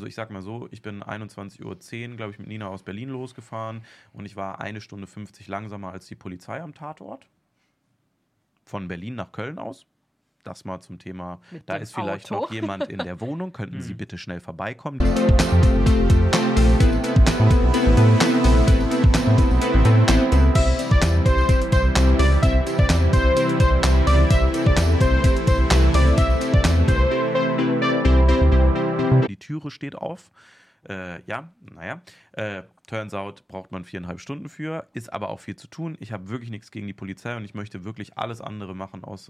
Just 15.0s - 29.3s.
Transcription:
Already playing: F1 C3 F3 A3 C4 G4 A4 F5
15.05 tambourine
15.16 A3 C4 F4 A4 C5, closed hi-hat, tambourine
15.29 F1 F5, kick
15.39 F2 A3 C4 F4 A4 C5, snare, clap, closed hi-hat, tambourine
15.52 F2 C4
15.63 A3 C4 F4 A4 C5, kick, closed hi-hat, tambourine
15.75 G1 C4
15.86 A3 C4 F4 A4 C5, kick, closed hi-hat, tambourine
15.99 F1 F5
16.10 F2 A3 C4 F4 A4 C5, kick, closed hi-hat, tambourine
16.33 F3 A3 C4 F4 A4 C5, snare, clap, closed hi-hat, tambourine
16.46 C4
16.56 A#1 A3 C4 F4 A4 C5, open hi-hat, tambourine
16.69 tambourine
16.80 A1 C3 A3 B3 C4 E4 A4 B4, kick, closed hi-hat, tambourine
16.93 tambourine
17.04 B3 C4 E4 A4 B4, closed hi-hat, tambourine
17.16 A1 C5, kick
17.27 A2 B3 C4 E4 A4 B4, snare, clap, closed hi-hat, tambourine
17.40 A2 B3
17.50 B3 C4 E4 A4 B4, kick, closed hi-hat, tambourine
17.63 B1 B3
17.74 B3 C4 E4 A4 B4, closed hi-hat, tambourine
17.86 A1 C5
17.97 A2 B3 C4 E4 A4 B4, closed hi-hat, tambourine
18.21 C3 B3 C4 E4 A4 B4, snare, clap, closed hi-hat, tambourine
18.34 B3
18.44 A#1 B3 C4 E4 A4 C5, open hi-hat, tambourine
18.57 tambourine
18.67 A1 C3 B3 C4 E4 A4 B4, kick, closed hi-hat, tambourine
18.80 tambourine
18.91 B3 C4 E4 A4 B4, closed hi-hat, tambourine
19.04 A1 C5, kick
19.14 A2 B3 C4 E4 A4 B4, snare, clap, closed hi-hat, tambourine
19.27 A2 B3
19.38 B3 C4 E4 A4 B4, kick, closed hi-hat, tambourine
19.51 B1 B3, tambourine
19.61 B3 C4 E4 A4 B4, closed hi-hat, tambourine
19.74 A1 C5
19.85 A2 B3 C4 E4 A4 B4, closed hi-hat, tambourine
20.08 A1 C3 B3 C4 E4 A4 C5, snare, clap, closed hi-hat, tambourine
20.21 B3
20.32 C#2 B3 C4 E4 A4 B4, closed hi-hat, tambourine
20.55 C2 C3 E3 G3 C4 E4 G4 C5 E5, kick, closed hi-hat, crash, tambourine
20.79 C4 E4 G4 D5, closed hi-hat, tambourine
20.91 C2 D5, kick
21.02 E2 C4 E4 G4 C5, snare, clap, closed hi-hat, tambourine
21.25 C2 C4 E4 G4 C5, kick, closed hi-hat, tambourine
21.38 tambourine
21.49 C4 E4 G4 C5, kick, closed hi-hat, tambourine
21.62 closed hi-hat
21.72 C2 C4 E4 G4 C5, kick, closed hi-hat, tambourine
21.95 C2 C4 E4 G4 C5, snare, clap, closed hi-hat, tambourine
22.19 C#2 C4 E4 G4 C5 D5, open hi-hat, tambourine
22.32 tambourine
22.42 C2 C4 E4 G4 C5 E5, kick, closed hi-hat, tambourine
22.66 C4 E4 G4 C5, closed hi-hat, tambourine
22.79 C2 D5, kick
22.90 E2 C4 E4 G4 C5, snare, clap, closed hi-hat, tambourine
23.13 C2 C4 E4 G4 C5, kick, closed hi-hat, tambourine
23.36 C4 E4 G4 C5, closed hi-hat, tambourine
23.49 closed hi-hat
23.60 C2 C4 E4 G4 C5 D5, kick, closed hi-hat, tambourine
23.83 C2 C4 E4 G4 C5, snare, clap, closed hi-hat, tambourine
24.07 C#2 C4 E4 G4 C5 D5, open hi-hat, tambourine
24.30 C2 A3 C4 E4 G4 C5 E5, kick, closed hi-hat, tambourine
24.54 C4 E4 G4 A4, closed hi-hat, tambourine
24.66 C2 D5, kick
24.77 E2 C4 E4 G4 A4, snare, clap, closed hi-hat, tambourine
25.00 C2 C4 E4 G4 C5, kick, closed hi-hat, tambourine
25.24 C4 E4 G4 C5, kick, closed hi-hat, tambourine
25.37 closed hi-hat
25.47 C2 C4 E4 G4 C5, kick, closed hi-hat, tambourine
25.70 C2 C4 E4 G4 B4, snare, clap, closed hi-hat, tambourine
25.94 C#2 C4 E4 G4 C5 D5, open hi-hat, tambourine
26.07 tambourine
26.17 C2 C4 E4 G4 C5 E5, kick, closed hi-hat, tambourine
26.30 tambourine
26.40 C4 E4 G4 C5, closed hi-hat, tambourine
26.54 C2 D5, kick
26.64 E2 C4 E4 G4 C5, snare, clap, closed hi-hat, tambourine
26.88 C2 C4 E4 G4 B4 C5, kick, closed hi-hat, tambourine
27.11 C4 E4 G4 C5
27.35 C4 E4 G4 C5
27.58 C4 E4 G4 B4
27.81 C4 E4 G4 C5 D5
28.05 C2 C3 E3 G3 C4 E4 G4 C5
28.18 C4
28.28 C4 E4 G4 C5
28.41 D2 E5
28.52 C2 C4 E4 G4 C5
28.65 C4
28.75 C4 E4 G4 C5
28.99 C3 C4 E4 G4 C5
29.11 C3 E5
29.22 C4 E4 G4 A4

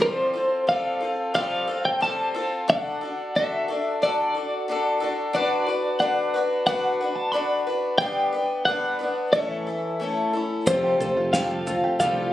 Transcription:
0.00 F3 G3 C4 F4 A4 C5
0.34 C4 F4 A4
0.67 G3 C4 F4 A4 F5
1.01 C4 F4 A4
1.34 F3 G3 C4 F4 A4 F5
1.67 C4 F4 A4
1.85 G5
2.01 G3 C4 F4 A4 A5
2.35 C4 F4 A4
2.68 D3 D4 F#4 A4 F#5
3.01 D4 F#4 A4
3.35 D3 D4 F#4 A4 E5
3.68 D4 F#4 A4
4.02 D3 D4 F#4 A4 D5
4.35 D4 F#4 A4
4.68 D3 D4 F#4 A4
5.00 D4 F#4 A4
5.33 D3 D4 F#4 B4 D5
5.67 D4 F#4 B4
5.99 D3 D4 F#4 B4 F#5
6.34 D4 F#4 B4
6.66 D3 D4 F#4 B4 F#5
7.01 D4 F#4 B4
7.16 A5
7.32 D3 D4 F#4 B5
7.36 B4
7.67 D4 F#4 B4
7.98 G3 B3 D4 G5
8.03 B4
8.32 B3 D4 B4
8.65 G3 B3 D4 F#5
8.70 B4
8.99 B3 D4 B4
9.33 A2 E3 A3 C#4 E4 A4 E5
9.67 C#4 E4 A4
10.00 A3 C#4 E4 A4
10.33 C#4 E4 A4
10.66 F1 F2 C3 F3 G3 A3 C4 F4 G4 A4 C5, kick, floor tom, shaker
10.84 G4
11.00 F1 C4 F4 A4, floor tom, shaker
11.17 F4
11.33 F3 G3 A3 C4 F4 G4 A4 C5 F5, kick, snare, floor tom, shaker
11.51 A4
11.66 C4 F4 A4, floor tom, shaker
11.84 G4
12.00 C2 F3 G3 A3 C4 F4 G4 A4 D5 F5, kick, floor tom, shaker
12.17 F4

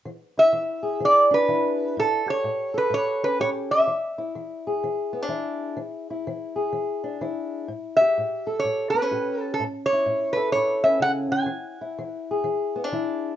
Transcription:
0.05 E3
0.38 E4 E5
0.53 E3
0.83 G#4
1.00 E3
1.05 D5
1.31 D4 B4
1.48 E3 E4
1.97 A2 A4
2.26 G4 C#5
2.44 A2
2.74 A4 B4
2.90 A2 C#5
3.23 C#4 B4
3.40 A2 G4 C#5
3.71 E5
3.87 E3
4.18 E4
4.35 E3
4.67 G#4
4.84 E3
5.13 B3
5.22 D4
5.28 E3 E4
5.77 E3
6.10 E4
6.27 E3
6.56 G#4
6.73 E3
7.04 D4
7.21 E3 E4
7.68 A2
7.97 E5
8.01 G4
8.18 A2
8.47 A4
8.59 C#5
8.64 A2
8.90 B3 B4
9.02 C#4
9.11 A2 G4
9.41 A4
9.54 A4
9.60 A2
9.86 C#5
9.93 E4
10.06 A2
10.33 A4 B4
10.52 A2 C#5
10.84 C#4 E5
11.00 C#3 F#5
11.32 D3 G#5
11.46 E3
11.81 E4
11.99 E3
12.31 G#4
12.44 E3
12.76 B3
12.84 D4
12.92 E3 E4

